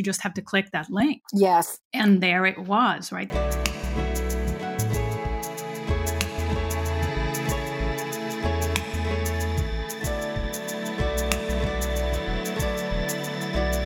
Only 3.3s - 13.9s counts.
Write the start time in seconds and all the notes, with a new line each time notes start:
Already playing: D3 F#3 A3 B3 E4
3.32 B1 A3 E4 F#4 D5
3.52 shaker
3.65 finger snap, high conga, shaker
3.83 B1, shaker
3.96 A3 E4 F#4 E5, high conga, low conga
4.15 shaker
4.30 shaker
4.47 low conga, shaker
4.59 A3 E4 F#4 F#5
4.79 A2, shaker
4.90 C#3 E3 A3 E4 G#4 A6, kick, shaker
4.96 C#5
5.11 shaker
5.25 A1, kick
5.43 shaker
5.58 shaker
5.75 shaker
5.87 E2 A3 E4 G#4 C#5, kick
6.07 shaker
6.21 finger snap, high conga, shaker
6.38 E2, shaker
6.50 A3 E4, kick, high conga
6.54 G#4 C#5
6.71 shaker
6.85 shaker
7.02 low conga, shaker
7.16 A1
7.34 shaker
7.45 A3 E4, kick, shaker
7.49 G#4 C#5
7.66 shaker
7.80 A1
7.98 shaker
8.13 shaker
8.30 shaker
8.42 E2 A3 E4 G#4 C#5
8.62 shaker
8.76 finger snap, high conga, shaker
8.93 E2, shaker
9.05 A3 E4
9.09 G#4 C#5, high conga
9.26 shaker
9.40 shaker
9.58 kick, low conga, shaker
9.72 A1
9.90 shaker
10.01 D3 F#3 A3 B3 E4 F#4, kick, shaker
10.07 D5
10.22 shaker
10.36 E1, kick
10.53 shaker
10.68 shaker
10.86 shaker
10.98 B1 A3 E4 F#4 D5, kick
11.18 shaker
11.32 finger snap, high conga, shaker
11.49 B1, shaker
11.60 A3 E4, kick, high conga
11.64 F#4 D5
11.82 shaker
11.96 shaker
12.12 low conga, shaker
12.27 E1
12.45 shaker
12.56 A3 E4, kick, shaker
12.60 F#4 D5
12.77 shaker
12.91 E1
13.09 shaker
13.24 shaker
13.41 shaker
13.53 B1 A3 E4 F#4 D5
13.73 shaker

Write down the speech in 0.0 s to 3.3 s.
just have to click that link. Yes. And there it was right?